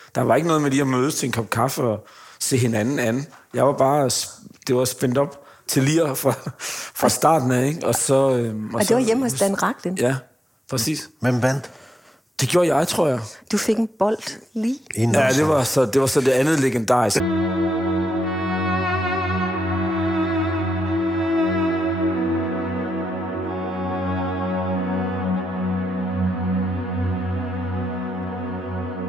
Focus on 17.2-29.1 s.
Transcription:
Already playing: synth drone F#2 F#3, horsehead fiddle E4
18.23 horsehead fiddle F#4
19.54 horsehead fiddle E4
20.85 horsehead fiddle E4
22.14 horsehead fiddle B3
23.43 horsehead fiddle C#4 E4
24.75 horsehead fiddle B3
25.36 horsehead fiddle B3 C#4

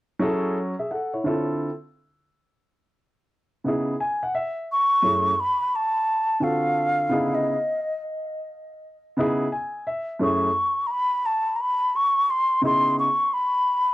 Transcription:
0.19 grand piano F#3 C#4 E4 G#4 A4
0.79 grand piano G#4 E5
0.91 grand piano A4 F#5
1.14 grand piano E4 C#5
1.24 grand piano D3 C4 E4 F4 A4
3.64 grand piano C#3 B3 D#4 E4 G#4
4.00 grand piano G#5
4.23 grand piano F#5
4.35 grand piano E5
4.72 flute C#6
5.02 grand piano F#2 A3 C#4 E4 G#4
5.40 flute B5
5.76 flute A5
6.40 grand piano D3 C4 F4 F#4 A4, flute F5
7.09 grand piano C#3 B3 D#4 E4 G#4
7.34 flute D#5
9.17 grand piano C#3 B3 D#4 E4 G#4
9.52 grand piano G#5
9.87 grand piano E5
10.19 grand piano F#2 A3 C#4 E4 G#4, flute C#6
10.87 flute A#5
10.91 flute B5
11.26 flute A5
11.56 flute A#5
11.61 flute B5
11.96 flute C#6
12.30 flute C6
12.62 grand piano C#3 B3 D#4 E4 G#4
12.66 flute C6
12.99 flute C#6
13.33 flute B5

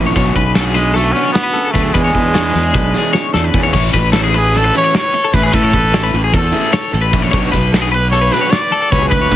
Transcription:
Already playing: fingered electric bass A#1, clean electric guitar A2 A3 C#4 E4, overdriven electric guitar E3 A3 C#4 E4
0.07 clean electric guitar C#5
0.15 fingered electric bass B1, clean electric guitar B2 C#4 C#5, overdriven electric guitar F#3 B3 D4 F#4, kick, closed hi-hat
0.35 fingered electric bass B1, clean electric guitar F#4 B4, muted overdriven electric guitar stroke, kick, closed hi-hat
0.55 overdriven electric guitar F#3 B3 D4 F#4, clean electric guitar C#4 A4, snare, closed hi-hat
0.65 clean electric guitar G#4
0.74 clean electric guitar D3 B4, trumpet G#3, muted overdriven electric guitar stroke, snare, closed hi-hat
0.94 trumpet A3, clean electric guitar F#4 A4, muted overdriven electric guitar stroke, snare, closed hi-hat
1.03 clean electric guitar B4
1.12 clean electric guitar B2, overdriven electric guitar B3 D4 F#4, trumpet C#4, closed hi-hat
1.16 overdriven electric guitar F#3
1.23 clean electric guitar C#5
1.32 clean electric guitar B2, trumpet B3, muted overdriven electric guitar stroke, snare, closed hi-hat
1.43 clean electric guitar B4
1.53 clean electric guitar C#3 A4, muted overdriven electric guitar stroke, closed hi-hat
1.64 clean electric guitar A4
1.71 overdriven electric guitar F#3 B3 D4 F#4, trumpet A3, clean electric guitar B4, kick
1.75 fingered electric bass D2, clean electric guitar D3, closed hi-hat
1.83 clean electric guitar G#4
1.93 fingered electric bass E2, clean electric guitar E2 G#3 C#4 B4, overdriven electric guitar E3 B3 D4 G#4, trumpet G#3, kick, closed hi-hat
1.98 clean electric guitar D4 G#4
2.04 clean electric guitar C#5
2.14 fingered electric bass E2, clean electric guitar D4 B4, muted overdriven electric guitar stroke, kick, closed hi-hat
2.34 overdriven electric guitar E3 B3 D4 G#4, clean electric guitar C#4 C#5, snare, closed hi-hat
2.43 clean electric guitar B4
2.54 fingered electric bass E2, clean electric guitar G#3, muted overdriven electric guitar stroke, snare, closed hi-hat
2.63 clean electric guitar G#4
2.74 fingered electric bass B1, clean electric guitar D4 B4, muted overdriven electric guitar stroke, kick, snare, closed hi-hat
2.94 clean electric guitar E2 G#4, overdriven electric guitar E3 B3 D4 G#4, snare, closed hi-hat
3.13 clean electric guitar C#4 C#5, muted overdriven electric guitar stroke, snare
3.34 fingered electric bass E2, clean electric guitar D4 A4, muted overdriven electric guitar stroke, snare
3.44 clean electric guitar B4
3.54 fingered electric bass E2, clean electric guitar E2 C#4, overdriven electric guitar E3 B3 D4 G#4, kick
3.63 clean electric guitar C#5
3.73 fingered electric bass A1, overdriven electric guitar E3 A3 C#4 E4, clean electric guitar C#5, kick, crash
3.93 fingered electric bass A1, clean electric guitar B4, muted overdriven electric guitar stroke, kick, snare, ride
4.12 overdriven electric guitar E3 A3 C#4 E4, clean electric guitar A4, snare, ride
4.24 clean electric guitar G#4
4.34 trumpet G#4, clean electric guitar B4, muted overdriven electric guitar stroke, ride
4.54 clean electric guitar A4, trumpet A4, muted overdriven electric guitar stroke, snare, ride
4.64 clean electric guitar B4
4.74 overdriven electric guitar E3 A3 C#4 E4, trumpet C#5, ride
4.84 clean electric guitar C#5
4.94 trumpet C#5, muted overdriven electric guitar stroke, snare, ride
5.04 clean electric guitar B4
5.13 clean electric guitar A4, muted overdriven electric guitar stroke, ride
5.25 clean electric guitar A4
5.33 fingered electric bass A1, overdriven electric guitar E3 A3 C#4 E4, clean electric guitar B4, trumpet B4, kick, ride
5.43 clean electric guitar G#4, trumpet B4
5.52 fingered electric bass A2, overdriven electric guitar E3 A3 C#4 E4, trumpet A4, clean electric guitar B4, kick, ride
5.63 clean electric guitar C#5
5.73 fingered electric bass A1, clean electric guitar B4, muted overdriven electric guitar stroke, kick, ride
5.93 overdriven electric guitar E3 A3 C#4 E4, clean electric guitar C#5, snare, ride
6.03 clean electric guitar B4
6.13 fingered electric bass A1, muted overdriven electric guitar stroke, ride
6.24 clean electric guitar G#4
6.33 fingered electric bass E2, clean electric guitar A4, trumpet A4, muted overdriven electric guitar stroke, kick, ride
6.52 overdriven electric guitar E3 A3 C#4 E4, clean electric guitar G#4, ride
6.73 clean electric guitar C#5, muted overdriven electric guitar stroke, snare, ride
6.92 fingered electric bass A1, clean electric guitar A4, muted overdriven electric guitar stroke, ride
7.01 clean electric guitar B4
7.13 fingered electric bass A#1, overdriven electric guitar E3 A3 C#4 E4, kick, ride
7.22 clean electric guitar C#5
7.31 fingered electric bass B1, overdriven electric guitar B2 F#3 B3 D4, clean electric guitar C#5, kick, ride
7.52 fingered electric bass B1, clean electric guitar B4, muted overdriven electric guitar stroke, kick, snare, ride
7.72 overdriven electric guitar B2 F#3 B3 D4, clean electric guitar A4, snare, ride
7.82 clean electric guitar G#4
7.92 clean electric guitar B4, trumpet B4, muted overdriven electric guitar stroke, ride
8.11 clean electric guitar A4, trumpet C#5, muted overdriven electric guitar stroke, ride
8.21 clean electric guitar B4
8.31 overdriven electric guitar B2 F#3 B3 D4, trumpet B4, snare, ride
8.41 clean electric guitar C#5
8.51 trumpet D5, muted overdriven electric guitar stroke, snare, ride
8.62 clean electric guitar B4
8.71 clean electric guitar A4, muted overdriven electric guitar stroke, ride
8.82 clean electric guitar A4
8.91 fingered electric bass C#2, overdriven electric guitar B2 F#3 B3 D4, clean electric guitar B4, trumpet C#5, kick, ride
9.02 clean electric guitar G#4
9.09 fingered electric bass D2, overdriven electric guitar D3 F#3 A3 D4, trumpet B4, clean electric guitar B4, kick, ride
9.21 clean electric guitar C#5
9.31 fingered electric bass D2, clean electric guitar B4, muted overdriven electric guitar stroke, kick, snare, ride

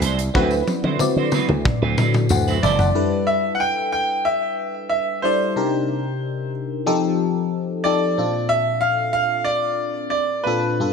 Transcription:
Already playing: fm electric piano C4 E4 F#4 D5
0.01 slap bass C2, clean electric guitar F#3 C4 E4 C5, closed hi-hat, tambourine
0.19 muted clean electric guitar stroke, closed hi-hat, tambourine
0.34 slap bass D2, clean electric guitar F#3 C4 E4 B4, fm electric piano C4 E4 F#4 B4, kick, high tom
0.51 muted clean electric guitar stroke, tambourine
0.68 muted clean electric guitar stroke, high tom, tambourine
0.84 slap bass D3, clean electric guitar F#3 C4 E4 C5, high tom
0.99 fm electric piano C4 E4 F#4 D5, muted slap bass stroke, mid tom, tambourine
1.16 slap bass D3, clean electric guitar F#3 C4 E4 C5
1.32 clean electric guitar F#3 C4 E4 B4, mid tom, tambourine
1.49 slap bass D2, muted clean electric guitar stroke, mid tom
1.65 muted clean electric guitar stroke, kick, mid tom
1.82 slap bass D2, clean electric guitar F#3 C4 E4 B4
1.98 slap bass D3, clean electric guitar F#3 C4 E4 B4, mid tom, tambourine
2.14 muted clean electric guitar stroke, mid tom, tambourine
2.29 slap bass D2, fm electric piano C5 F#5, muted clean electric guitar stroke, floor tom, tambourine
2.48 clean electric guitar F#3 C4 E4 B4, tambourine
2.63 slap bass F#1, clean electric guitar F#3 C4 E4 C5, grand piano D5, fm electric piano E5 A5, floor tom, tambourine
2.79 fm electric piano C5 F#5, muted clean electric guitar stroke, floor tom, tambourine
2.95 fm electric piano G3 D4 E4 A4 B4
3.27 grand piano E5
3.55 grand piano F#5
3.60 grand piano G5
3.92 grand piano G5
4.25 grand piano E5
4.89 grand piano E5
5.22 fm electric piano G3 D4 E4 A4 D5, grand piano C5
5.56 fm electric piano C3 D4 D#4 G4 A#4
6.86 fm electric piano F3 C4 D#4 G4 A4
7.84 fm electric piano F3 C4 D#4 G4 A4, grand piano D5
8.18 fm electric piano A#2 C4 D4 F4 A4
8.49 grand piano E5
8.81 grand piano F5
9.13 grand piano F5
9.44 grand piano D5
10.10 grand piano D5
10.44 fm electric piano A#2 C4 D4 F4 A4, grand piano B4
10.80 fm electric piano G2 B3 D4 F4 A4

